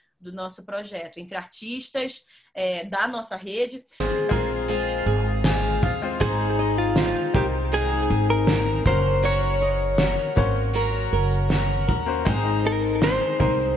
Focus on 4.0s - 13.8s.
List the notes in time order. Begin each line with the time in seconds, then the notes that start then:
Already playing: G#3 C4 F4 G#4 C5
4.29 A#1 G#3 C4 F4 G#4 A#4, kick, shaker
4.68 G#3 C4 F4 G#4, shaker
5.06 G#1 G#4, shaker
5.44 G#3 C4 F4 G#4 G#5, snare, shaker
5.82 D#2 C4 F4 G#4 F5, kick, shaker
6.02 G#3 C4 F4 C5
6.20 G#1 G#2 D#3 G#3 C4 D#4 G#4 C5, kick, shaker
6.59 D#5, shaker
6.78 F4, shaker
6.96 G#3 C4 D#4 C5, snare, shaker
7.34 C2 G#3 C4 D#4 G4 A#4 C5, kick, shaker
7.71 G#2 D#3 G#3 C4 D#4 G#4, shaker
8.10 G#1 G#4, shaker
8.30 A#4
8.47 G#3 C4 D#4 G#4, snare, shaker
8.85 F#1 A#3 C#4 F#4 A#4 C5, kick, shaker
9.23 F#3 C#4 F#4 A#4 C#5, shaker
9.62 D#5, shaker
9.98 F#3 C#4 F#4 A#4 C#5, snare, shaker
10.36 G#1 A#3 C#4 F#4 C5 C#5, kick, shaker
10.55 shaker
10.73 F#3 C#4 F#4 A#4, shaker
11.12 F#1 A#4, shaker
11.31 shaker
11.49 F#3 C#4 F#4 A#4, snare, shaker
11.87 D#2 C#4 F#4 A#4, kick, shaker
12.06 A#3 C#4 F#4 C5
12.25 G#1 G#2 D#3 G#3 C4 D#4 G#4 C5, kick, shaker
12.64 A#4 D#5, shaker
12.83 shaker
13.01 G#3 C4 D#4 G#4 C5, snare, shaker
13.40 C2 G#3 C4 D#4 A#4 C5, kick, shaker
13.59 shaker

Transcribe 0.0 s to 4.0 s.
do nosso projeto, entre artistas é, da nossa rede.